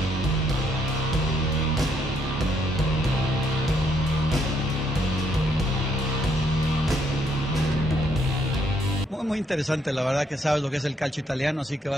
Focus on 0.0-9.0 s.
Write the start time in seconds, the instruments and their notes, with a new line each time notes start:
Already playing: fingered electric bass F#1, distorted electric guitar F#2
0.24 fingered electric bass D#1, distorted electric guitar D#2, kick, crash
0.49 fingered electric bass C1, distorted electric guitar C2, kick, crash
0.88 crash
1.13 fingered electric bass D#1, distorted electric guitar D#2, kick, crash
1.52 crash
1.77 fingered electric bass C#1, distorted electric guitar C#2, kick, snare, crash
2.16 crash
2.41 fingered electric bass F#1, distorted electric guitar F#2, kick, crash
2.79 fingered electric bass D#1, distorted electric guitar D#2, kick, crash
3.04 fingered electric bass C1, distorted electric guitar C2, kick, crash
3.43 crash
3.68 fingered electric bass D#1, distorted electric guitar D#2, kick, crash
4.06 crash
4.31 fingered electric bass C#1, distorted electric guitar C#2, kick, snare, crash
4.70 crash
4.95 fingered electric bass F#1, distorted electric guitar F#2, kick, crash
5.17 snare
5.33 fingered electric bass D#1, distorted electric guitar D#2, kick, crash
5.59 fingered electric bass C1, distorted electric guitar C2, kick, crash
5.98 crash
6.24 fingered electric bass D#1, distorted electric guitar D#2, kick, crash
6.63 crash
6.88 fingered electric bass C#1, distorted electric guitar C#2, kick, snare, crash
7.26 crash
7.52 fingered electric bass D#1, distorted electric guitar D#2, snare
7.72 high tom
7.91 mid tom
8.03 floor tom
8.16 fingered electric bass C1, distorted electric guitar C2, kick, open hi-hat
8.54 fingered electric bass G1, distorted electric guitar G2, kick
8.80 open hi-hat